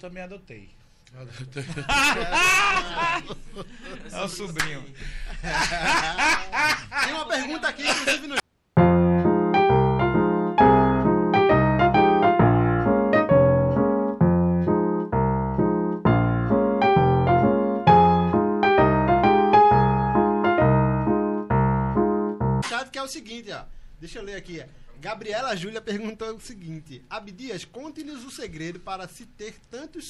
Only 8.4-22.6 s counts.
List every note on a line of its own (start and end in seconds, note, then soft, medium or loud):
8.77 9.17 F2 medium
8.77 9.17 F3 medium
8.77 9.51 F4 medium
8.77 9.51 F5 medium
9.24 9.56 F3 soft
9.24 9.56 G#3 soft
9.24 9.57 D#4 medium
9.54 9.97 G4 medium
9.54 10.01 G5 medium
9.69 10.09 C2 medium
9.99 10.56 F4 medium
9.99 10.55 F5 medium
10.14 10.46 F3 soft
10.14 10.46 G#3 soft
10.14 10.46 D#4 soft
10.58 10.99 C2 medium
10.58 10.99 C3 medium
10.58 11.02 G#4 medium
10.58 11.00 G#5 medium
11.05 11.36 F3 medium
11.05 11.36 G#3 soft
11.05 11.36 D#4 medium
11.34 11.49 G4 medium
11.34 11.49 G5 medium
11.49 11.89 C2 medium
11.49 11.78 D#4 medium
11.49 11.80 D#5 medium
11.79 11.86 F4 medium
11.79 11.84 F5 medium
11.94 12.26 F3 soft
11.94 12.26 G#3 soft
11.94 12.27 D#4 medium
11.94 12.23 G4 medium
11.94 12.22 G5 medium
12.22 13.11 F4 medium
12.22 13.17 F5 medium
12.39 12.79 A#1 medium
12.39 12.79 A#2 medium
12.86 13.17 G#3 soft
12.86 13.17 A#3 soft
12.86 13.17 C#4 medium
13.13 13.20 D#4 medium
13.13 13.18 D#5 medium
13.29 13.70 F1 medium
13.29 13.75 C#4 medium
13.29 14.01 C#5 medium
13.76 14.08 G#3 soft
13.76 14.08 A#3 soft
13.76 14.08 C#4 medium
14.21 14.60 F2 medium
14.67 14.99 F3 soft
14.67 15.00 G#3 soft
14.67 14.99 D#4 soft
15.12 15.53 C2 medium
15.58 15.91 F3 soft
15.58 15.91 G#3 soft
15.58 15.91 D#4 soft
16.05 16.45 A#1 medium
16.05 16.79 F4 medium
16.05 16.85 F5 medium
16.50 16.83 G#3 soft
16.50 16.83 A#3 soft
16.50 16.83 C#4 medium
16.82 17.25 G4 medium
16.82 17.29 G5 medium
16.96 17.36 F1 medium
17.27 17.85 F4 medium
17.27 17.90 F5 medium
17.42 17.74 G#3 soft
17.42 17.75 A#3 soft
17.42 17.75 C#4 medium
17.87 18.27 F2 medium
17.87 18.26 F3 medium
17.87 18.30 G#4 medium
17.87 18.29 G#5 medium
18.33 18.65 G#3 soft
18.33 18.65 D#4 soft
18.33 18.65 F4 medium
18.63 18.77 G4 medium
18.63 18.78 G5 medium
18.78 19.17 C2 medium
18.78 19.06 D#4 medium
18.78 19.06 D#5 medium
19.08 19.22 F4 medium
19.08 19.23 F5 medium
19.23 19.55 G#3 soft
19.23 19.55 D#4 soft
19.23 19.55 F4 medium
19.23 19.51 G4 medium
19.23 19.51 G5 medium
19.53 20.40 G#4 medium
19.53 20.46 G#5 medium
19.71 20.09 C2 medium
20.15 20.46 G#3 soft
20.15 20.46 D#4 soft
20.15 20.42 F4 medium
20.44 20.58 F4 medium
20.44 20.59 F5 medium
20.58 20.99 C2 medium
20.58 21.05 D#4 soft
20.58 21.30 D#5 medium
21.06 21.37 G#3 soft
21.06 21.37 D#4 soft
21.06 21.37 F4 soft
21.50 21.89 C2 medium
21.95 22.28 G#3 medium
21.95 22.28 D#4 soft
21.95 22.28 F4 soft
22.40 22.62 C2 medium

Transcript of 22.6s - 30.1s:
chat, que é o seguinte, ó. Deixa eu ler aqui. Gabriela Júlia perguntou o seguinte: Abdias, conte-nos o segredo para se ter tantos